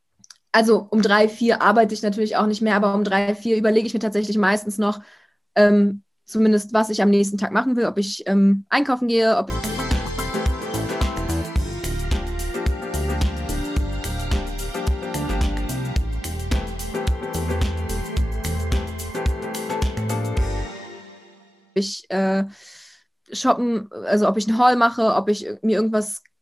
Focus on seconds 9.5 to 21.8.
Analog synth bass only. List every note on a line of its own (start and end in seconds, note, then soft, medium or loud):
9.64 10.29 E1 loud
10.74 10.86 A1 loud
11.16 11.26 E1 medium
11.29 11.41 E2 loud
11.56 11.79 G1 loud
11.84 12.49 D1 loud
12.94 13.45 D2 medium
13.49 13.61 D1 medium
13.77 13.99 G1 medium
14.04 14.70 D1 loud
15.15 15.27 D2 medium
15.29 15.65 G1 medium
15.69 15.92 C2 medium
15.96 16.19 A1 loud
16.25 16.90 E1 loud
17.35 17.86 E2 medium
17.89 18.02 E1 medium
18.17 18.39 A1 loud
18.44 19.10 E1 loud
19.97 20.33 A2 medium
20.37 20.63 G1 medium